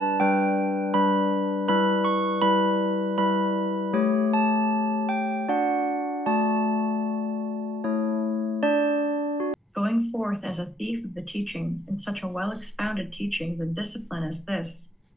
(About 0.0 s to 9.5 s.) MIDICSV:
0, 0, Header, 1, 2, 480
1, 0, Start_track
1, 0, Key_signature, 2, "major"
1, 0, Tempo, 755668
1, 1063, Time_signature, 3, 2, 24, 8
1, 2991, Tempo, 779221
1, 5966, End_track
2, 0, Start_track
2, 0, Title_t, "Handbells"
2, 0, Program_c, 0, 14
2, 0, Note_on_c, 0, 55, 66
2, 0, Note_on_c, 0, 62, 57
2, 0, Note_on_c, 0, 71, 58
2, 0, Note_on_c, 0, 81, 98
2, 101, Note_off_c, 0, 62, 0
2, 101, Note_off_c, 0, 71, 0
2, 102, Note_off_c, 0, 55, 0
2, 104, Note_off_c, 0, 81, 0
2, 126, Note_on_c, 0, 62, 53
2, 126, Note_on_c, 0, 79, 101
2, 129, Note_on_c, 0, 55, 66
2, 132, Note_on_c, 0, 71, 55
2, 580, Note_off_c, 0, 79, 0
2, 585, Note_off_c, 0, 62, 0
2, 586, Note_off_c, 0, 55, 0
2, 588, Note_off_c, 0, 71, 0
2, 594, Note_on_c, 0, 71, 52
2, 597, Note_on_c, 0, 83, 101
2, 598, Note_on_c, 0, 62, 57
2, 599, Note_on_c, 0, 55, 70
2, 1046, Note_off_c, 0, 83, 0
2, 1050, Note_off_c, 0, 71, 0
2, 1051, Note_off_c, 0, 62, 0
2, 1052, Note_off_c, 0, 55, 0
2, 1067, Note_on_c, 0, 71, 60
2, 1070, Note_on_c, 0, 83, 108
2, 1074, Note_on_c, 0, 55, 70
2, 1074, Note_on_c, 0, 64, 58
2, 1296, Note_off_c, 0, 83, 0
2, 1299, Note_on_c, 0, 85, 104
2, 1529, Note_off_c, 0, 71, 0
2, 1530, Note_off_c, 0, 64, 0
2, 1530, Note_off_c, 0, 85, 0
2, 1531, Note_off_c, 0, 55, 0
2, 1535, Note_on_c, 0, 83, 108
2, 1536, Note_on_c, 0, 71, 53
2, 1537, Note_on_c, 0, 64, 52
2, 1538, Note_on_c, 0, 55, 68
2, 2001, Note_off_c, 0, 83, 0
2, 2007, Note_off_c, 0, 64, 0
2, 2007, Note_off_c, 0, 71, 0
2, 2008, Note_off_c, 0, 55, 0
2, 2019, Note_on_c, 0, 83, 100
2, 2021, Note_on_c, 0, 55, 63
2, 2022, Note_on_c, 0, 71, 53
2, 2023, Note_on_c, 0, 64, 56
2, 2486, Note_off_c, 0, 83, 0
2, 2492, Note_off_c, 0, 55, 0
2, 2492, Note_off_c, 0, 71, 0
2, 2493, Note_off_c, 0, 64, 0
2, 2499, Note_on_c, 0, 57, 67
2, 2501, Note_on_c, 0, 67, 55
2, 2501, Note_on_c, 0, 73, 59
2, 2753, Note_on_c, 0, 81, 98
2, 3210, Note_off_c, 0, 81, 0
2, 3224, Note_on_c, 0, 79, 84
2, 3435, Note_off_c, 0, 57, 0
2, 3436, Note_off_c, 0, 67, 0
2, 3436, Note_off_c, 0, 73, 0
2, 3453, Note_off_c, 0, 79, 0
2, 3469, Note_on_c, 0, 66, 44
2, 3469, Note_on_c, 0, 74, 49
2, 3470, Note_on_c, 0, 62, 54
2, 3475, Note_on_c, 0, 78, 83
2, 3929, Note_off_c, 0, 78, 0
2, 3931, Note_off_c, 0, 62, 0
2, 3931, Note_off_c, 0, 66, 0
2, 3931, Note_off_c, 0, 74, 0
2, 3946, Note_on_c, 0, 74, 48
2, 3948, Note_on_c, 0, 81, 84
2, 3949, Note_on_c, 0, 66, 47
2, 3950, Note_on_c, 0, 57, 57
2, 4891, Note_off_c, 0, 74, 0
2, 4892, Note_off_c, 0, 57, 0
2, 4892, Note_off_c, 0, 66, 0
2, 4920, Note_on_c, 0, 73, 44
2, 4921, Note_on_c, 0, 64, 44
2, 4923, Note_on_c, 0, 57, 54
2, 5135, Note_off_c, 0, 81, 0
2, 5387, Note_off_c, 0, 73, 0
2, 5388, Note_off_c, 0, 64, 0
2, 5389, Note_off_c, 0, 57, 0
2, 5405, Note_on_c, 0, 74, 97
2, 5406, Note_on_c, 0, 62, 73
2, 5880, Note_on_c, 0, 66, 55
2, 5966, Note_off_c, 0, 62, 0
2, 5966, Note_off_c, 0, 66, 0
2, 5966, Note_off_c, 0, 74, 0
2, 5966, End_track
0, 0, End_of_file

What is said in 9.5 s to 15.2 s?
going forth as a thief of the teachings in such a well expounded teachings and discipline as this,